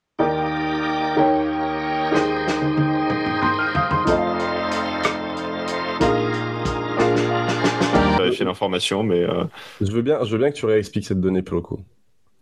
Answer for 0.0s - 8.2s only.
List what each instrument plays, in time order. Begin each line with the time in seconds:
0.19 upright piano D#2 D#3 D#4 G4 A#4 D5 G5, tonewheel organ A#3 D#4 G4 D5
1.16 upright piano D#2 D#3 D#4 G4 A#4 C#5 G5, tonewheel organ A#3 D#4 G4 C#5
2.11 upright piano D#2 D#3 D#4 G4 G#4, tonewheel organ D#3 G#3 D#4 C5 G5, snare
2.16 upright piano C5 G5
2.47 snare
2.62 high tom
2.77 high tom
3.10 mid tom
3.26 mid tom
3.42 upright piano C6 G6, mid tom
3.59 upright piano F6
3.75 upright piano F5 D#6, floor tom
3.91 upright piano C6, floor tom
4.05 upright piano F1 F2 D#4 F4 A4, tonewheel organ A3 D#4 F4 C5, kick, closed hi-hat
4.09 upright piano C5 D#5
4.17 upright piano F5
4.39 closed hi-hat
4.71 closed hi-hat
5.03 cross-stick, closed hi-hat
5.37 closed hi-hat
5.67 closed hi-hat
6.00 upright piano A#1 A#2 D#4 F4 G#4 A#4 F5, tonewheel organ G#3 D#4 F4 A#4, kick, closed hi-hat
6.34 closed hi-hat
6.65 kick, closed hi-hat
6.97 upright piano A#1 A#2 D4 F4 G#4 A#4 F5, tonewheel organ G#3 D4 F4 A#4, snare
7.15 snare
7.29 upright piano F5
7.48 snare
7.59 tonewheel organ C5, upright piano G#5
7.64 snare
7.80 snare
7.92 fingered electric bass D#2, tonewheel organ F3 G3 A#3 G4 A#4 D5, upright piano G3 A#3 D4 D#4 G4 D5, string section G5 A#5 D6, kick, crash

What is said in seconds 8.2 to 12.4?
vérifier l'information, mais Je veux bien, je veux bien que tu réexpliques cette donnée pour le coup.